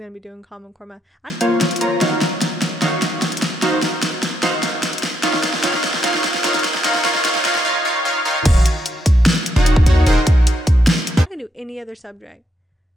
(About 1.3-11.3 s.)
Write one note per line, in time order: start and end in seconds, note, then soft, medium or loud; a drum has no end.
1.41 1.79 A#3 medium
1.41 1.79 F4 medium
1.41 1.79 C5 medium
1.41 1.79 C#5 medium
1.41 1.79 F5 loud
1.41 closed hi-hat medium
1.61 snare medium
1.61 closed hi-hat medium
1.71 closed hi-hat soft
1.76 closed hi-hat medium
1.81 1.98 A#3 medium
1.81 1.98 F4 medium
1.81 1.98 C5 medium
1.81 1.98 C#5 medium
1.81 1.98 A#5 medium
1.81 closed hi-hat medium
2.01 2.14 D#3 medium
2.01 2.14 D#4 medium
2.01 2.14 F#4 medium
2.01 2.14 C#5 medium
2.01 2.14 F5 loud
2.01 snare medium
2.01 closed hi-hat medium
2.21 snare medium
2.21 closed hi-hat medium
2.41 snare medium
2.41 closed hi-hat medium
2.62 snare medium
2.62 closed hi-hat medium
2.82 2.95 D#3 medium
2.82 2.95 D#4 medium
2.82 2.95 F#4 medium
2.82 2.95 C#5 medium
2.82 2.95 F5 loud
2.82 snare medium
2.82 closed hi-hat medium
3.02 snare medium
3.02 closed hi-hat medium
3.22 snare medium
3.22 closed hi-hat medium
3.32 closed hi-hat soft
3.37 closed hi-hat medium
3.42 snare medium
3.42 closed hi-hat medium
3.62 3.75 D#3 medium
3.62 3.75 D#4 medium
3.62 3.75 F#4 medium
3.62 3.75 C5 medium
3.62 3.75 F5 loud
3.62 snare medium
3.62 closed hi-hat medium
3.82 snare medium
3.82 closed hi-hat medium
4.02 snare medium
4.02 closed hi-hat medium
4.23 snare medium
4.23 closed hi-hat medium
4.43 4.56 D#3 medium
4.43 4.56 D#4 medium
4.43 4.56 F#4 medium
4.43 4.56 C5 medium
4.43 4.56 F5 loud
4.43 snare medium
4.43 closed hi-hat medium
4.63 snare medium
4.63 closed hi-hat medium
4.83 snare medium
4.83 closed hi-hat medium
4.93 closed hi-hat soft
4.98 closed hi-hat medium
5.03 snare medium
5.03 closed hi-hat medium
5.23 5.36 D#3 loud
5.23 5.36 D#4 medium
5.23 5.36 F4 medium
5.23 5.36 C#5 medium
5.23 5.36 F5 loud
5.23 snare medium
5.23 closed hi-hat medium
5.33 snare medium
5.43 snare loud
5.43 closed hi-hat medium
5.53 snare medium
5.64 5.77 D#3 loud
5.64 5.77 D#4 medium
5.64 5.77 F4 medium
5.64 5.77 C#5 medium
5.64 5.77 F5 loud
5.64 snare loud
5.64 closed hi-hat medium
5.74 snare medium
5.84 snare medium
5.84 closed hi-hat medium
5.94 snare medium
6.04 6.17 D#3 loud
6.04 6.17 D#4 medium
6.04 6.17 F4 medium
6.04 6.17 C#5 medium
6.04 6.17 F5 loud
6.04 snare medium
6.04 closed hi-hat medium
6.14 snare medium
6.24 snare loud
6.24 closed hi-hat medium
6.34 snare medium
6.44 6.57 D#3 loud
6.44 6.57 D#4 medium
6.44 6.57 F4 medium
6.44 6.57 C#5 medium
6.44 6.57 F5 loud
6.44 snare loud
6.44 closed hi-hat medium
6.54 snare medium
6.54 closed hi-hat soft
6.59 closed hi-hat medium
6.64 snare loud
6.64 closed hi-hat medium
6.74 snare medium
6.84 6.97 D#3 loud
6.84 6.97 D#4 loud
6.84 6.97 F4 loud
6.84 6.97 C#5 medium
6.84 6.97 F5 loud
6.84 snare loud
6.84 closed hi-hat medium
6.94 snare medium
7.04 7.18 D#3 loud
7.04 7.18 D#4 medium
7.04 7.18 F4 medium
7.04 7.18 C#5 medium
7.04 7.18 F5 loud
7.04 snare loud
7.04 closed hi-hat medium
7.15 snare medium
7.25 7.38 D#3 loud
7.25 7.38 D#4 medium
7.25 7.38 F4 loud
7.25 7.38 C#5 loud
7.25 7.38 F5 loud
7.25 snare loud
7.25 closed hi-hat medium
7.35 snare medium
7.45 7.58 D#3 loud
7.45 7.58 D#4 loud
7.45 7.58 F4 medium
7.45 7.58 C#5 medium
7.45 7.58 F5 loud
7.45 snare loud
7.45 closed hi-hat medium
7.55 snare medium
7.65 7.78 D#3 loud
7.65 7.78 D#4 medium
7.65 7.78 F4 loud
7.65 7.78 C#5 medium
7.65 7.78 F5 loud
7.85 7.98 D#3 loud
7.85 7.98 D#4 medium
7.85 7.98 F4 medium
7.85 7.98 C#5 loud
7.85 7.98 F5 loud
8.05 8.18 D#3 loud
8.05 8.18 D#4 loud
8.05 8.18 F4 loud
8.05 8.18 C#5 medium
8.05 8.18 F5 loud
8.25 8.38 D#3 loud
8.25 8.38 D#4 medium
8.25 8.38 F4 loud
8.25 8.38 C#5 loud
8.25 8.38 F5 loud
8.45 8.57 D#1 loud
8.45 8.59 D#3 loud
8.45 8.59 D#4 loud
8.45 8.59 F#4 medium
8.45 8.59 C#5 medium
8.45 8.59 F5 loud
8.45 kick loud
8.45 closed hi-hat medium
8.45 crash loud
8.66 closed hi-hat medium
8.86 closed hi-hat medium
9.06 kick medium
9.06 closed hi-hat medium
9.26 snare loud
9.26 closed hi-hat medium
9.46 closed hi-hat medium
9.56 9.84 D#1 medium
9.56 9.84 D#3 medium
9.56 9.84 D#4 medium
9.56 9.84 F#4 medium
9.56 9.84 C#5 medium
9.56 9.84 F#5 loud
9.66 closed hi-hat medium
9.76 kick loud
9.86 10.04 D#2 medium
9.86 10.04 D#3 medium
9.86 10.04 D#4 medium
9.86 10.04 F#4 medium
9.86 10.04 C#5 medium
9.86 10.04 F#5 loud
9.86 closed hi-hat medium
10.06 10.18 D#1 loud
10.06 10.20 D#3 loud
10.06 10.20 D#4 medium
10.06 10.20 G#4 medium
10.06 10.20 A#4 medium
10.06 10.20 C5 medium
10.06 10.20 F#5 loud
10.06 closed hi-hat medium
10.27 kick loud
10.27 closed hi-hat medium
10.47 closed hi-hat medium
10.67 kick medium
10.67 closed hi-hat medium
10.87 snare loud
10.87 closed hi-hat medium
11.07 closed hi-hat medium
11.17 11.26 D#2 loud
11.17 11.26 D#3 medium
11.17 11.26 D#4 medium
11.17 11.26 G#4 medium
11.17 11.26 A#4 medium
11.17 11.26 C5 medium
11.17 11.26 G#5 loud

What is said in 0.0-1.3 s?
going to be doing Common Core math. I